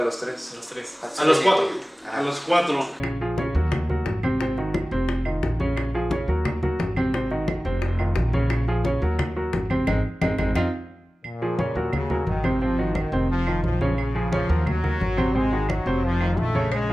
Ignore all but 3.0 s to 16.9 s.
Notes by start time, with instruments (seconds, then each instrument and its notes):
Already playing: upright bass A#1, grand piano C#3 C#4 C#5
3.03 high bongo, high conga, claves
3.20 grand piano F3 F4 G#4, high conga
3.38 grand piano C#3 C#4 C#5, high bongo, high conga
3.55 upright bass D#2, grand piano F#3 F#4 A#4, high conga
3.72 high bongo, high conga, low conga, claves
3.89 grand piano F#3 F#4 A#4, high conga, low conga
4.06 upright bass G#1, high bongo, low bongo, high conga
4.23 grand piano C3 C4 C5, high conga, claves
4.40 grand piano C3 C4 C5, high bongo, high conga
4.57 grand piano D#3 D#4 F#4, high bongo, high conga
4.74 high bongo, high conga, claves
4.91 upright bass F1, grand piano C3 C4 C5, high bongo, high conga
5.09 high bongo, high conga
5.25 grand piano D#3 D#4 F4, high conga, claves
5.43 upright bass A#1, high bongo, low bongo, high conga
5.60 grand piano C#3 C#4 C#5, high bongo, high conga
5.77 high bongo, claves
5.94 grand piano F3 F4 G#4, high conga
6.11 grand piano C#3 C#4 C#5, high bongo, high conga
6.28 upright bass D#2, grand piano F#3 F#4 A#4, high conga
6.45 high bongo, high conga, low conga, claves
6.63 grand piano F#3 F#4 A#4, high conga, low conga
6.79 upright bass G#1, high bongo, low bongo, high conga
6.96 grand piano C3 C4 C5, high conga, claves
7.14 grand piano C3 C4 C5, high bongo, high conga
7.31 grand piano D#3 D#4 F#4, high bongo, high conga
7.48 high bongo, high conga, claves
7.65 upright bass F1, grand piano C3 C4 C5, high bongo, high conga
7.82 high bongo, high conga
7.99 grand piano D#3 D#4 F4, high conga, claves
8.16 upright bass A#1, high bongo, low bongo, high conga
8.33 grand piano C#3 C#4 C#5, high bongo, high conga
8.50 high bongo, high conga, claves
8.68 grand piano F3 F4 G#4, high conga
8.85 grand piano C#3 C#4 C#5, high bongo, high conga
9.02 upright bass D#2, grand piano F#3 F#4 A#4, high conga
9.19 high bongo, high conga, low conga, claves
9.36 grand piano F#3 F#4 A#4, high conga
9.53 upright bass G#1, high bongo, low bongo, high conga
9.70 grand piano C3 C4 C5, high conga, claves
9.87 upright bass G#1, grand piano G#3 C4 D#4, low bongo, high conga, claves
10.21 upright bass G#1, grand piano G#3 C4 D#4, low bongo, high conga, claves
10.38 upright bass G#1, grand piano G#3 C4 D#4, low bongo, high conga, claves
10.55 upright bass F2, grand piano C4 D#4 F4, low bongo, high conga, claves
11.24 trombone section A#2, high conga, claves
11.42 grand piano F3 F4 G#4, high conga
11.59 grand piano C#3 C#4 C#5, high conga
11.75 upright bass D#2, grand piano F#3 F#4 A#4, high conga
11.93 trombone section C#3, high conga, low conga, claves
12.10 grand piano F#3 F#4 A#4, high conga, low conga
12.27 upright bass G#1, trombone section D#3, high conga
12.44 grand piano C3 C4 C5, high conga, claves
12.61 grand piano C3 C4 C5, trombone section F3, high conga
12.78 grand piano D#3 D#4 F#4, high conga
12.95 trombone section D#3, high conga, claves
13.12 upright bass F1, grand piano C3 C4 C5, high conga
13.29 trombone section F3, high conga
13.47 grand piano D#3 D#4 F4, high conga, claves
13.63 upright bass A#1, trombone section F3, high conga
13.81 grand piano C#3 C#4 C#5, high conga
13.98 trombone section C#3, high conga, claves
14.15 grand piano F3 F4 G#4, high conga
14.32 grand piano C#3 C#4 C#5, trombone section F3, high conga
14.49 upright bass D#2, grand piano F#3 F#4 A#4, high conga
14.66 trombone section F#3, high conga, low conga, claves
14.84 grand piano F#3 F#4 A#4, high conga, low conga
15.00 upright bass G#1, high conga
15.17 grand piano C3 C4 C5, high conga, claves
15.35 grand piano C3 C4 C5, trombone section G#3, high conga
15.52 grand piano D#3 D#4 F#4, high conga
15.69 trombone section F#3, high conga, claves
15.86 upright bass F1, grand piano C3 C4 C5, high conga
16.04 trombone section F3, high conga
16.21 grand piano D#3 D#4 F4, high conga, claves
16.37 upright bass A#1, trombone section A3, high conga
16.55 grand piano C#3 C#4 C#5, high conga
16.72 trombone section G#3, cowbell, high conga, claves
16.89 grand piano F3 F4 G#4, high conga